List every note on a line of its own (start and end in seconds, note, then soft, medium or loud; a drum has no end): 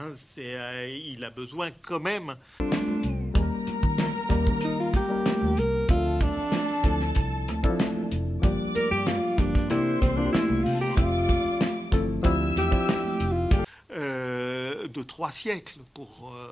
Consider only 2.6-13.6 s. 2.60 3.34 G3 medium
2.60 3.37 C4 medium
2.60 3.31 D4 medium
2.60 3.37 D4 medium
2.60 3.37 F4 medium
2.60 3.37 A4 medium
2.60 3.00 C5 medium
2.60 2.99 C6 medium
2.72 snare loud
2.72 closed hi-hat medium
2.72 high conga medium
2.88 high conga medium
3.03 3.29 C2 medium
3.03 closed hi-hat medium
3.34 3.48 D#2 loud
3.34 4.07 G3 medium
3.34 4.08 A#3 medium
3.34 4.08 C#4 medium
3.34 4.08 D#4 medium
3.34 3.42 G#4 medium
3.34 5.53 A#4 medium
3.34 5.53 A#5 medium
3.34 kick loud
3.34 closed hi-hat medium
3.43 4.12 A#4 medium
3.67 muted fingered electric bass stroke soft
3.67 closed hi-hat medium
3.67 muted conga soft
3.83 4.08 D#3 medium
3.83 kick medium
3.98 snare loud
3.98 closed hi-hat medium
3.98 high conga medium
4.29 4.49 D#2 medium
4.29 4.90 G3 medium
4.29 4.91 A#3 medium
4.29 4.91 C#4 medium
4.29 4.91 D#4 medium
4.29 4.92 A#4 medium
4.29 kick medium
4.29 closed hi-hat medium
4.29 low conga medium
4.47 4.98 D#3 medium
4.47 kick medium
4.61 4.78 D#4 medium
4.61 closed hi-hat medium
4.80 4.94 F4 medium
4.94 5.60 G4 loud
4.94 kick medium
4.94 closed hi-hat medium
4.94 muted conga soft
5.09 5.70 G3 medium
5.09 5.70 A#3 medium
5.09 5.70 C#4 medium
5.09 5.70 D#4 medium
5.09 5.71 A#4 medium
5.26 snare loud
5.26 closed hi-hat loud
5.26 high conga medium
5.41 5.55 D#2 medium
5.41 high conga medium
5.57 5.83 C2 medium
5.57 5.90 A#4 medium
5.57 closed hi-hat medium
5.88 6.27 D2 loud
5.88 6.61 F3 medium
5.88 6.62 C4 medium
5.88 6.62 D4 medium
5.88 6.24 F4 medium
5.88 5.96 G4 medium
5.88 8.07 A4 medium
5.88 6.62 E5 medium
5.88 8.07 A5 loud
5.88 kick loud
5.88 closed hi-hat medium
5.97 6.66 A4 medium
6.21 7.17 D4 medium
6.21 kick medium
6.21 closed hi-hat medium
6.21 muted conga medium
6.37 muted fingered electric bass stroke soft
6.52 snare medium
6.52 closed hi-hat medium
6.52 high conga medium
6.84 7.10 D2 medium
6.84 7.45 F3 medium
6.84 7.45 C4 medium
6.84 7.45 D4 medium
6.84 7.45 E4 medium
6.84 7.46 A4 medium
6.84 kick medium
6.84 closed hi-hat medium
6.84 low conga medium
7.00 snare soft
7.15 7.48 C2 medium
7.15 kick medium
7.15 closed hi-hat medium
7.15 muted conga soft
7.48 7.61 D2 medium
7.48 closed hi-hat medium
7.48 muted conga soft
7.63 7.70 E3 medium
7.63 8.24 C4 medium
7.63 8.24 D4 medium
7.63 8.25 E4 medium
7.63 8.25 A4 medium
7.63 kick medium
7.69 8.27 F3 medium
7.80 snare loud
7.80 closed hi-hat medium
7.80 high conga medium
7.96 high conga medium
8.11 8.37 F1 medium
8.11 closed hi-hat medium
8.42 8.56 G1 loud
8.42 9.15 F3 medium
8.42 9.16 G3 medium
8.42 9.16 A#3 medium
8.42 9.16 D4 medium
8.42 9.16 G4 loud
8.42 9.36 D5 medium
8.42 9.36 D6 medium
8.42 kick loud
8.42 closed hi-hat medium
8.75 8.90 A#4 medium
8.75 muted fingered electric bass stroke soft
8.75 closed hi-hat medium
8.75 muted conga soft
8.91 9.17 G2 medium
8.91 9.09 G4 medium
9.06 9.40 F4 medium
9.06 snare medium
9.06 closed hi-hat medium
9.06 high conga medium
9.38 9.51 G1 medium
9.38 9.70 F3 medium
9.38 9.70 G3 medium
9.38 9.69 A#3 medium
9.38 9.70 D4 medium
9.38 9.70 G4 medium
9.38 kick medium
9.38 closed hi-hat medium
9.38 low conga medium
9.55 9.70 G2 medium
9.55 kick medium
9.55 snare soft
9.69 9.96 C3 medium
9.69 10.08 E3 medium
9.69 10.08 A#3 medium
9.69 10.09 C4 medium
9.69 10.09 D4 medium
9.69 10.00 E4 medium
9.69 10.09 G4 medium
9.69 10.42 C5 medium
9.69 10.42 C6 medium
9.69 closed hi-hat medium
9.69 muted conga soft
10.01 10.28 C2 medium
10.01 10.18 C4 medium
10.01 kick medium
10.01 closed hi-hat medium
10.01 muted conga soft
10.01 low conga medium
10.17 10.78 E3 medium
10.17 10.78 A#3 medium
10.17 10.79 C4 medium
10.17 10.32 D4 medium
10.17 10.79 D4 medium
10.17 10.25 F4 medium
10.26 10.82 G4 medium
10.33 10.65 E4 medium
10.33 muted fingered electric bass stroke soft
10.33 snare loud
10.33 closed hi-hat medium
10.33 high conga medium
10.49 10.63 C2 medium
10.49 10.58 E4 medium
10.49 10.58 E5 medium
10.49 high conga medium
10.57 10.65 F4 medium
10.57 10.65 F5 medium
10.64 10.91 C3 medium
10.64 10.80 F4 medium
10.64 10.73 G4 medium
10.64 10.73 G5 medium
10.64 open hi-hat medium
10.73 10.81 A4 medium
10.73 10.81 A5 medium
10.80 10.96 G4 medium
10.80 10.89 A#4 medium
10.80 10.89 A#5 medium
10.80 high conga soft
10.89 10.97 C5 medium
10.89 10.97 C6 medium
10.96 11.35 F1 loud
10.96 11.70 F3 medium
10.96 11.70 A3 medium
10.96 11.70 C4 medium
10.96 11.88 F4 medium
10.96 11.71 G4 medium
10.96 11.90 D5 medium
10.96 11.70 E5 medium
10.96 11.90 D6 medium
10.96 kick loud
10.96 closed hi-hat medium
11.29 kick medium
11.29 closed hi-hat medium
11.29 muted conga medium
11.45 muted fingered electric bass stroke soft
11.61 snare loud
11.61 closed hi-hat medium
11.61 high conga medium
11.91 12.18 G1 medium
11.91 12.22 F3 medium
11.91 12.24 A3 medium
11.91 12.23 C4 medium
11.91 12.24 E4 medium
11.91 12.25 A4 medium
11.91 kick medium
11.91 closed hi-hat medium
11.91 low conga medium
12.23 12.50 D2 medium
12.23 12.62 F3 medium
12.23 12.62 C4 medium
12.23 12.62 D4 medium
12.23 12.63 E4 medium
12.23 12.63 G4 loud
12.23 13.18 E5 medium
12.23 13.17 E6 loud
12.23 kick medium
12.23 closed hi-hat medium
12.23 muted conga soft
12.56 12.69 E2 medium
12.56 13.33 G4 medium
12.56 closed hi-hat medium
12.56 muted conga soft
12.71 13.32 F3 medium
12.71 13.32 C4 medium
12.71 13.32 D4 medium
12.71 13.33 E4 medium
12.71 13.33 G4 medium
12.71 kick medium
12.88 snare loud
12.88 closed hi-hat medium
12.88 high conga medium
13.04 high conga medium
13.20 13.45 F1 medium
13.20 closed hi-hat medium
13.32 13.52 F4 medium
13.51 13.64 G1 medium
13.51 13.65 G3 medium
13.51 13.65 A#3 medium
13.51 13.65 D4 medium
13.51 13.65 F4 medium
13.51 13.65 G4 medium
13.51 13.59 G#4 medium
13.51 13.65 F5 medium
13.51 13.65 F6 medium
13.51 kick loud
13.51 closed hi-hat medium
13.59 13.65 A4 medium